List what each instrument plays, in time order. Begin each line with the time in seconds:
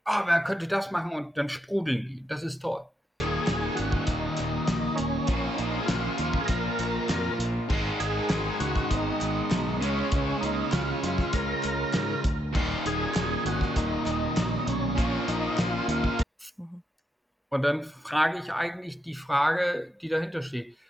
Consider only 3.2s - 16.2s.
Already playing: overdriven electric guitar D#2 A#2 D#3, lead electric guitar D#4, tonewheel organ G#4
3.20 fingered electric bass D#1
3.47 fingered electric bass D#1, snare, clap, closed hi-hat
3.75 fingered electric bass G#1, lead electric guitar C#4, tonewheel organ F#4, closed hi-hat
3.92 kick
4.06 fingered electric bass D#1, lead electric guitar A#3, tonewheel organ D#4, kick, closed hi-hat
4.37 fingered electric bass D#1, clap, closed hi-hat
4.67 fingered electric bass A#1, snare, clap, closed hi-hat
4.96 fingered electric bass D#1, lead electric guitar A#3, tonewheel organ C#4, closed hi-hat
5.27 fingered electric bass A#1, overdriven electric guitar A#2 F3 A#3, kick, closed hi-hat
5.55 fingered electric bass A#1, lead electric guitar A#3, tonewheel organ D#4, closed hi-hat
5.80 lead electric guitar F4, tonewheel organ G#4
5.86 fingered electric bass A#1, lead electric guitar C#4, tonewheel organ F4, snare, closed hi-hat
5.90 clap
6.17 fingered electric bass D#2, lead electric guitar C#4, tonewheel organ F4, closed hi-hat
6.34 kick
6.41 lead electric guitar F4, tonewheel organ G#4
6.45 fingered electric bass A#1, tonewheel organ A#4, kick, closed hi-hat
6.50 lead electric guitar F4
6.79 fingered electric bass A#1, clap, closed hi-hat
7.09 fingered electric bass F2, snare, clap, closed hi-hat
7.39 fingered electric bass A#1, closed hi-hat
7.69 fingered electric bass G#1, overdriven electric guitar G#2 D#3 G#3, kick, crash
8.00 fingered electric bass G#1, lead electric guitar D#4, tonewheel organ G#4, closed hi-hat
8.29 fingered electric bass G#1, snare, clap, closed hi-hat
8.59 fingered electric bass C#2, lead electric guitar C#4, tonewheel organ F#4, closed hi-hat
8.75 kick, snare
8.90 fingered electric bass G#1, lead electric guitar B3, tonewheel organ D#4, kick, closed hi-hat
9.21 fingered electric bass G#1, clap, closed hi-hat
9.51 fingered electric bass B1, snare, clap, closed hi-hat
9.80 fingered electric bass C#2, overdriven electric guitar C#3 G#3 C#4, lead electric guitar G#3, tonewheel organ C#4, closed hi-hat
10.12 fingered electric bass C#2, kick, closed hi-hat
10.41 fingered electric bass C#2, lead electric guitar A#3, tonewheel organ D#4, closed hi-hat
10.71 fingered electric bass C#2, lead electric guitar C#4, tonewheel organ F4, snare, clap, closed hi-hat
11.03 fingered electric bass F#2, lead electric guitar C#4, tonewheel organ F4, closed hi-hat
11.18 kick, snare
11.33 fingered electric bass C#2, lead electric guitar F4, tonewheel organ A#4, kick, closed hi-hat
11.63 fingered electric bass C#2, clap, closed hi-hat
11.93 fingered electric bass G#2, snare, clap, closed hi-hat
12.24 fingered electric bass D2, kick, closed hi-hat
12.53 fingered electric bass D#1, overdriven electric guitar D#2 A#2 D#3, kick, crash
12.85 fingered electric bass D#1, lead electric guitar D#4, tonewheel organ G#4, closed hi-hat
13.14 fingered electric bass D#1, snare, clap, closed hi-hat
13.45 fingered electric bass G#1, lead electric guitar C#4, tonewheel organ F#4, closed hi-hat
13.61 kick, snare
13.76 fingered electric bass D#1, lead electric guitar A#3, tonewheel organ D#4, kick, closed hi-hat
14.06 fingered electric bass D#1, clap, closed hi-hat
14.37 fingered electric bass A#1, snare, clap, closed hi-hat
14.59 lead electric guitar B3, tonewheel organ D#4
14.67 fingered electric bass B1, lead electric guitar A#3, tonewheel organ C#4, closed hi-hat
14.95 fingered electric bass A#1, overdriven electric guitar A#2 F3 A#3, kick, closed hi-hat
15.28 fingered electric bass A#1, lead electric guitar A#3, tonewheel organ D#4, closed hi-hat
15.58 fingered electric bass A#1, lead electric guitar C#4, tonewheel organ F4, snare, clap, closed hi-hat
15.88 fingered electric bass D#2, lead electric guitar C#4, tonewheel organ F4, closed hi-hat
16.04 kick
16.19 fingered electric bass A#1, lead electric guitar F4, kick, closed hi-hat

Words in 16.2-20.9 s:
Mhm. Und dann frage ich eigentlich die Frage, die dahinter steht.